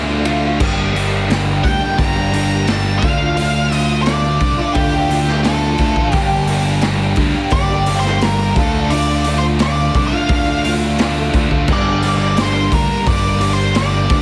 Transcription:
Already playing: D2 D3 F3 A3 D4 F4
0.24 D3 F3 A3 D4 F4, ride
0.57 G1 G2 D3 G3 A#3 D4 G4, kick, crash
0.61 D4
0.93 G2 D3 G3 A#3 D4 G4, open hi-hat
1.27 G2 D3 G3 A#3 D4 G4, open hi-hat
1.32 snare
1.45 G3 A#3 D4 G4
1.61 D2 G2 D3 G3 A#3 D4 G5, muted clean electric guitar stroke, kick, open hi-hat
1.79 G3 A#3 D4 G4
1.96 G1 G2 D3 G3 A#3 D4 G4 A#5, kick, open hi-hat
2.15 G3 A#3 D4 G4
2.31 G2 D3 G3 A#3 D4 G4, open hi-hat
2.65 G2 D3 G3 A#3 D4 G4, snare, open hi-hat
2.70 A5
2.84 G3 A#3 D4 G4
2.99 D2 D3 F3 A3 D4 F5, kick
3.03 F4, open hi-hat
3.19 A3 D4 F4
3.35 D3 F3 A3 D4 F4, open hi-hat
3.69 D3 F3 A3 D4, open hi-hat
3.74 F4 D#5
4.02 D3 F3 A3 D4 D5, open hi-hat
4.07 A3 D4 F4, snare
4.23 A3 D4 F4
4.40 C2 D3 F3 A3 D4, muted clean electric guitar stroke, kick, open hi-hat
4.57 A3 D4 F4
4.73 D2 D3 F3 A3 D4 G4, kick, open hi-hat
4.77 F4
4.91 A3 D4 F4
5.09 D3 F3 A3 D4 F4, open hi-hat
5.28 snare
5.43 D3 F3 A3 D4 F4 A4, snare, open hi-hat
5.60 A3 D4 F4
5.78 D2 D3 F3 A3 D4, kick, snare, open hi-hat
5.95 A1 A3 D4 F4, kick
6.12 G1 G2 D3 G3 A#3 D4 G4, kick, open hi-hat
6.47 G2 D3 G3 A#3 D4 G4, open hi-hat
6.81 G2 D3 G3 A#3 D4 G4, snare, open hi-hat
6.99 G3 A#3 D4 G4
7.16 D2 G2 D3 G3 A#3 D4, muted clean electric guitar stroke, kick, open hi-hat
7.35 G3 A#3 D4 G4
7.50 G1 G2 D3 G3 A#3 D4 D5, kick, open hi-hat
7.55 G4
7.70 G3 A#3 D4 G4
7.86 G2 D3 G3 A#3 D4 G4, open hi-hat
7.99 C5
8.05 snare
8.21 G2 D3 G3 A#3 D4 G4 A#4, snare, open hi-hat
8.38 G3 A#3 D4 G4
8.55 D2 D3 F3 A3 D4 F4 A4, kick, open hi-hat
8.72 A3 D4 F4
8.89 D3 F3 A3 D4 F4 D5, open hi-hat
9.24 D3 F3 A3 D4 F4, open hi-hat
9.38 C5
9.58 D3 F3 A3 D4 F4 D5, snare, open hi-hat
9.76 A3 D4 F4
9.93 C2 D3 F3 A3 D4, muted clean electric guitar stroke, kick, open hi-hat
10.07 F5
10.11 A3 D4 F4
10.29 D2 D3 F3 A3 D4 F4, kick, open hi-hat
10.46 A3 D4 F4
10.63 D3 F3 A3 D4 F4, open hi-hat
10.97 D3 F3 A3 D4 F4, snare, open hi-hat
11.15 A3 D4 F4
11.33 D2 D3 F3 A3 D4, kick, open hi-hat
11.49 D2 A3 D4 F4, kick
11.66 G1 G2 D3 G3 A#3 D4 A#4 D5, kick, crash
11.70 G3 A#3 D4 D5
12.03 G2 D3 G3 A#3 D4, open hi-hat
12.18 D5
12.37 G2 D3 G3 A#3 D4, snare, open hi-hat
12.41 C5
12.71 D2 G2 D3 G3 A#3 D4 A#4, kick, open hi-hat
13.06 G1 G2 D3 G3 A#3 D4 D5, kick, open hi-hat
13.40 G2 D3 G3 A#3 D4, open hi-hat
13.53 C5
13.74 G2 D3 G3 A#3 D4 D5, snare, open hi-hat
14.10 D2 D3 F3 A3 D4 A4, kick, snare, open hi-hat

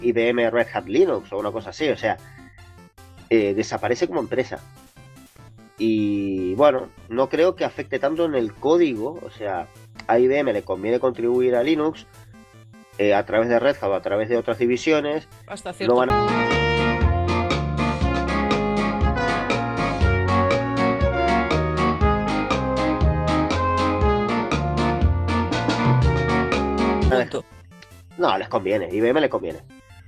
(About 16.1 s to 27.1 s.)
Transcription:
Already playing: A#1 G#3 D4 F4 G#4
16.27 F3 A#3 D4 F4 A#4, closed hi-hat
16.51 D2, muted clean electric guitar stroke, cross-stick
16.77 F3 A#3 D4 F4, closed hi-hat
17.01 F2 F3 A#3 D4 F4, kick
17.27 F3 A#3 D4 F4, closed hi-hat
17.50 D2, cross-stick
17.77 F3 A#3 D4 F4, open hi-hat
18.01 C#2 F3 G#3 C#4 F4, kick, hi-hat pedal
18.15 cross-stick
18.27 F3 G#3 C#4 F4 G#4, closed hi-hat
18.51 G#1, muted clean electric guitar stroke, cross-stick
18.77 F3 G#3 C#4 F4, closed hi-hat
19.01 G#1 G#3 C#4 F4 G#4, kick
19.14 B3 F4 G#4 B4
19.27 F3 G#3 C#4 F4, closed hi-hat
19.50 A#1 A#3 C#4 F4 A#4, cross-stick
19.77 G#1 F3 G#3 C#4 F4, open hi-hat
20.01 F#1 A#3 C#4 F#4 A#4, kick, hi-hat pedal
20.26 F#3 A#3 C#4 F#4 A#4 C#5, closed hi-hat
20.51 A#1, muted clean electric guitar stroke, cross-stick
20.77 F#3 A#3 C#4 F#4, closed hi-hat
21.00 C#2 C#4 F#4 A#4 C#5, kick
21.12 F4 A#4 C#5 F5
21.27 F#3 A#3 C#4 F#4, closed hi-hat
21.50 D#2 D#4 F#4 A#4 D#5, cross-stick
21.77 F#3 A#3 C#4 F#4, closed hi-hat
22.00 G#1 G#3 C4 D#4 G#4, kick
22.27 G#3 A#3 C4 D#4 G#4 A#4, closed hi-hat
22.50 C2 C4 D#4 G#4 C5, muted clean electric guitar stroke, cross-stick
22.77 G#3 C4 D#4 G#4, closed hi-hat
23.01 D#2 D#4 G#4 C5 D#5, kick
23.27 G#3 C4 D#4 G#4, closed hi-hat
23.50 F1 C4 D#4 G#4 C5, cross-stick
23.77 G#3 C4 D#4 G#4, closed hi-hat
24.01 A#1 G#3 D4 F4 G#4, kick
24.27 A#3 D4 F4 A#4, closed hi-hat
24.38 F#3 F#4
24.50 D2 F3 A#3 D4 F4, muted clean electric guitar stroke, cross-stick
24.77 A#3 D4 F4 A#4, closed hi-hat
25.01 F2 F3 A#3 D4 A#4, kick
25.28 A#3 D4 F4 A#4, closed hi-hat
25.51 A#1 B3 D4 F4 B4, snare
25.68 snare
25.78 A#3 D4 F4 A#4
25.85 floor tom
26.02 D#2 A#3 C#4 F#4 A#4, kick, closed hi-hat
26.16 cross-stick
26.28 A#3 C#4 F#4 A#4, closed hi-hat
26.52 C#2 G#3 C#4 G#4, muted clean electric guitar stroke, cross-stick, closed hi-hat
26.78 A#3 C#4 F#4 A#4, closed hi-hat
27.02 D#2 F#3 A#3 C#4 F#4, kick, closed hi-hat

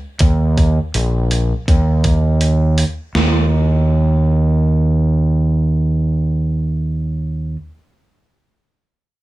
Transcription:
0.19 D#2, kick, open hi-hat
0.58 kick, open hi-hat
0.94 A#1, open hi-hat
1.31 open hi-hat
1.68 D#2, kick, open hi-hat
2.04 kick, open hi-hat
2.41 open hi-hat
2.78 open hi-hat
3.15 D#2, snare

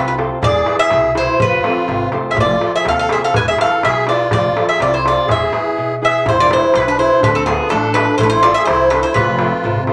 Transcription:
Already playing: C2 C3 F4
0.08 B4
0.17 F4 A4 C5, darbuka tek
0.42 E1 E3 G#4 D5, darbuka dum
0.55 darbuka tek
0.66 E4 G#4 B4, darbuka tek
0.78 G#4 E5
0.90 C2 B2, darbuka tek
1.14 E4 G#4 B4 C5, darbuka tek
1.39 F1 F3 F4 B4, darbuka dum
1.64 C4 F4 A4, darbuka tek
1.76 darbuka tek
1.88 G#1 C3, darbuka tek
2.12 F1 F4 A4 C5, darbuka tek
2.29 G#4 E5
2.36 F1 F3 F4, darbuka dum
2.40 D5
2.50 darbuka tek
2.60 F4 A4 C5, darbuka tek
2.74 G#4 E5
2.85 D#2 C3 A4 F5, darbuka tek
2.98 A4 F5
3.09 F4 G#4 A4 C5 E5, darbuka tek
3.24 A4 F5
3.33 E1 E3 B4 G#5, darbuka dum
3.47 G#4 E5, darbuka tek
3.58 E4 G#4 A4 B4 F5, darbuka tek
3.83 B1 B2 G#4 E5, darbuka tek
4.07 E4 F4 G#4 B4 D5, darbuka tek
4.31 F1 F3 F4 D5, darbuka dum
4.45 darbuka tek
4.56 F4 A4 C5, darbuka tek
4.68 G#4 E5
4.80 C2 C3 F4 D5, darbuka tek
4.91 E4 C5
5.03 F4 A4 C5, darbuka tek
5.08 D5
5.26 E1 E3 G#4, darbuka dum
5.31 E5
5.42 darbuka tek
5.52 E4 G#4 B4, darbuka tek
5.66 darbuka tek
5.77 B2
6.02 E4 G#4 B4 E5
6.26 E1 E3 E4 C5, darbuka dum
6.38 F4 D5
6.49 E4 G#4 B4 C5, darbuka tek
6.74 B1 B2 E4 B4, darbuka tek
6.86 D4 B4
6.98 E4 G#4 B4 C5
7.20 D2 D3 D4 B4, darbuka dum
7.33 C4 A4
7.46 B3 D4 F4 G#4 A4, darbuka tek
7.70 A1 A3 D4 A4, darbuka tek
7.94 D4 F4 A4 B4, darbuka tek
8.18 A1 A3 E4 C5, darbuka dum
8.23 D4 B4
8.30 E4 C5
8.43 E4 F4 A4 C5 D5, darbuka tek
8.54 G#4 E5
8.65 C2 E3 E4 C5, darbuka tek
8.90 D4 E4 A4 B4 C5, darbuka tek
9.03 E4 C5
9.14 F1 F3 F4 B4, darbuka dum
9.27 darbuka tek
9.39 C4 F4 A4, darbuka tek
9.51 darbuka tek
9.63 G#1 C3, darbuka dum
9.75 darbuka dum
9.87 F4 A4 C5, darbuka tek

